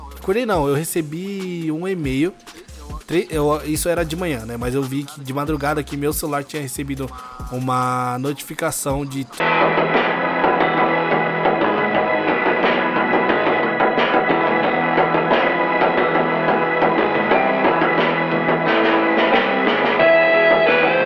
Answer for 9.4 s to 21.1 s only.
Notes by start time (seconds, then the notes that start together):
Already playing: E1 E2 E3 G#3 B3 E4 B4
9.61 floor tom
9.77 floor tom
9.94 F1 F2, snare, floor tom
10.44 floor tom
10.60 E1 E2, kick, floor tom
10.78 floor tom
11.11 floor tom, mid tom
11.45 floor tom
11.61 G#1 G#2, kick, floor tom
11.78 mid tom
11.95 kick, floor tom
12.27 B1 B2, kick, floor tom
12.46 floor tom
12.63 snare, floor tom
12.96 mid tom
13.13 floor tom
13.29 G#1 G#2, kick, floor tom
13.47 floor tom
13.62 muted clean electric guitar stroke, muted picked electric bass stroke, mid tom
13.80 floor tom, mid tom
13.98 snare
14.14 floor tom
14.29 E1 E2, kick, floor tom
14.47 mid tom
14.63 E1 E2, kick, floor tom
14.97 floor tom
15.14 floor tom
15.30 F1 F2, snare, floor tom
15.81 floor tom
15.97 E1 E2, kick, floor tom
16.15 floor tom
16.48 floor tom, mid tom
16.82 floor tom
16.98 G#1 G#2, kick, floor tom
17.15 mid tom
17.31 C2 C3, kick, floor tom
17.64 E1 E2, floor tom
17.81 floor tom
17.98 snare, floor tom
18.31 mid tom
18.48 floor tom
18.66 A1 A2, snare
18.83 snare
19.17 snare
19.32 C2 C3, snare
19.66 G#1 G#2, snare
19.84 snare
19.99 E1 E3 B3 E4 G#4 E5 B5, kick, floor tom
20.32 E3 B3 E4 G#4
20.51 floor tom
20.66 E3 B3 E4 G#4 B4, kick, snare
20.83 B3 E4 G#4 C5, floor tom
21.00 muted clean electric guitar stroke, mid tom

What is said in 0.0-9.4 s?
Acordei não, eu recebi um e-mail. eu- isso era de manhã, né? Mas eu vi que de madrugada que meu celular tinha recebido uma notificação de